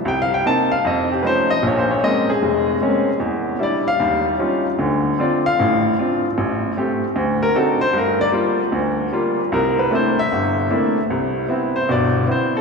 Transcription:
X:1
M:4/4
L:1/16
Q:"Swing" 1/4=152
K:Cmix
V:1 name="Grand piano"
(3g2 f2 g2 a2 f2 _e2 G2 [=Bc]2 e2 | (3_d2 c2 d2 _e2 _A8- A2 | z4 d2 f4 z6 | z4 d2 f4 z6 |
z8 z2 B2 A2 c2 | B2 d2 z12 | B2 =B2 c2 e8- e z | [K:C] z6 c2 d4 c2 A2 |]
V:2 name="Grand piano"
C,,4 [B,C_E]2 z2 F,,4 [F,A,_DE]2 z2 | [B,,,B,,]4 [_A,B,C_D]2 z2 F,,,4 [A,B,CD]2 z2 | E,,4 [G,DE]2 z2 [_E,,G,]4 [G,_D_EF]2 z2 | [D,,D,]4 [CDF]2 z2 [A,,,A,,]4 [CDF]2 z2 |
A,,,4 [A,CG]2 z2 D,,4 [CD_E^F]2 z2 | G,,4 [G,B,F]2 z2 D,,4 [G,B,F]2 z2 | C,,4 [A,B,CDE]2 z2 G,,,4 [A,B,CDE]2 z2 | [K:C] C,,4 [B,CE]2 z2 [G,,,B,,]4 [B,CE]2 z2 |]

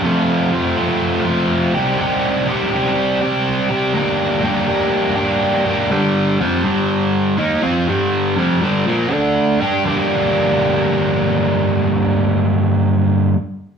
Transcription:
X:1
M:4/4
L:1/8
Q:1/4=122
K:Gm
V:1 name="Overdriven electric guitar" clef=bass
[F,,C,F,A,CF]2 [F,A,CF] [F,A,CF]2 [F,A,CF]2 [C,E,G,CG] | [C,E,G,CG]2 [E,G,CG] [G,CG]2 [G,CG]2 [G,CG] | [G,,D,G,B,DG]2 [G,B,DG] [G,B,DG]2 [G,B,DG]2 [G,B,DG] | [G,,D,G,]2 [F,,C,F,] [G,,D,G,]3 [E,B,E] [F,CF] |
[G,,D,G,]2 [F,,C,F,] [G,,D,G,] [B,,F,B,] [D,A,D]2 [G,DG] | [G,,D,G,B,DG]8- | [G,,D,G,B,DG]8 |]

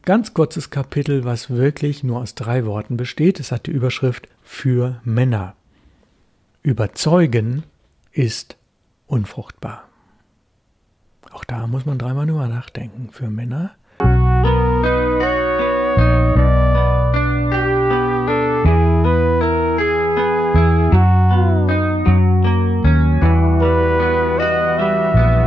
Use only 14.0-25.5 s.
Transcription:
X:1
M:6/8
L:1/8
Q:3/8=52
K:B
V:1 name="Flugelhorn"
F A B c3 | =d2 z =G2 =A | G B A G3 | F2 z4 |
z B2 d e2 |]
V:2 name="Clean electric guitar"
z B, D F B, D | B,, B, =D =G B, D | E, B, E G B, E | F, B, D F, A, C |
E, =G, B, F G, B, |]
V:3 name="Tonewheel organ"
z6 | z6 | z6 | z6 |
[E,=G,B,F]6 |]
V:4 name="Fingered electric bass" clef=bass
B,,,4- B,,, A,,, | B,,,4- B,,, =D,, | E,,4- E,, E,, | F,,3 F,,2 D,, |
E,,4- E,, A,,, |]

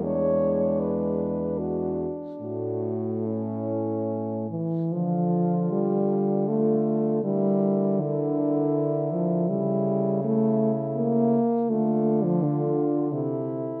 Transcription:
X:1
M:3/4
L:1/16
Q:1/4=80
K:Dm
V:1 name="French horn"
^c4 =B4 ^F2 z2 | ^F4 E4 z4 | A8 A4 | B4 B8 |
A4 A6 z2 | A4 A8 |]
V:2 name="French horn"
D12- | D2 z2 ^C6 z2 | F8 F4 | E4 E8 |
E4 E6 z2 | F4 F4 E4 |]
V:3 name="French horn" clef=bass
^G,8- G,2 z2 | A,8- A,2 E,2 | F,4 G,4 A,4 | G,4 D,6 F,2 |
G,4 A,3 z B,4 | A,3 F, D,6 z2 |]
V:4 name="French horn" clef=bass
E,,8- E,,2 z2 | A,,8- A,,2 z2 | D,12 | D,12 |
^C,8- C,2 z2 | D,8 C,4 |]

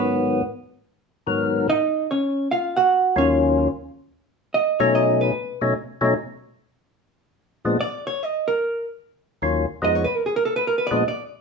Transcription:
X:1
M:4/4
L:1/16
Q:"Swing" 1/4=147
K:Ebm
V:1 name="Hollow-body jazz guitar"
[Cc]4 z12 | [Ee]4 [Dd]4 [Ff]2 [Gg]4 [Dd]2- | [Dd]4 z8 e2 d2 | ^d2 =B4 z8 z2 |
z12 =d2 _d2 | e2 B4 z8 z2 | e d c B A B =A c B c =d e d2 z2 |]
V:2 name="Tonewheel organ" clef=bass
[A,,E,G,C]4 z8 [A,,E,G,CB]4 | z12 z2 [E,,E,G,DF]2- | [E,,E,G,DF]4 z8 z2 [C,G,=A,DE]2- | [C,G,=A,DE]4 z2 [=B,,^F,A,D^D]2 z2 [B,,F,A,_D^D]2 z4 |
z8 z2 [B,,F,A,C=D]2 z4 | z12 [E,,E,G,DF]2 z2 | [F,,F,A,CE]2 z8 [B,,F,A,C=D]2 z4 |]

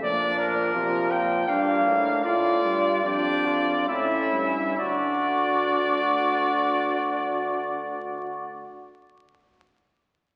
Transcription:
X:1
M:3/4
L:1/8
Q:1/4=64
K:Dm
V:1 name="Trumpet"
d B2 g f2 | d2 d2 e2 | d6- | d6 |]
V:2 name="Flugelhorn"
D2 F2 B,2 | F2 G F E2 | ^F6- | ^F6 |]
V:3 name="Trombone"
F,2 F,2 D2 | F2 D2 ^C2 | D6- | D6 |]
V:4 name="Bass trombone" clef=bass
B,,2 C, B,, G,, A,, | A,, G,, F,,2 A,, G,, | D,,6- | D,,6 |]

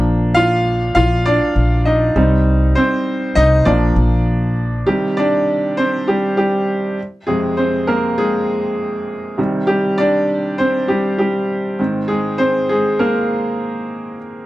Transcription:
X:1
M:4/4
L:1/16
Q:1/4=100
K:Cm
V:1 name="Upright piano"
z2 [Ff]4 [Ff]2 [Dd]4 [Ee]3 z | z2 [Cc]4 [Ee]2 d6 z2 | G2 [Dd]4 [Cc]2 [G,G]2 [G,G]4 z2 | A2 [Cc]2 [B,B]2 [A,A]8 z2 |
[G,G]2 [Dd]4 [Cc]2 [G,G]2 [G,G]4 z2 | [A,A]2 [Cc]2 [A,A]2 [B,B]8 z2 |]
V:2 name="Upright piano" clef=bass
[F,B,D]4 z8 z2 [G,CE]2- | [G,CE]8 [F,B,D]8 | [C,E,G,]2 z12 z2 | [F,,C,A,]2 z12 [C,E,G,]2 |
z12 z2 [A,,E,C]2- | [A,,E,C]12- [A,,E,C]2 z2 |]
V:3 name="Upright bass" clef=bass
B,,,6 B,,,3 z B,,,4 C,,2- | C,,2 z4 C,,2 B,,,2 B,,,6 | z16 | z16 |
z16 | z16 |]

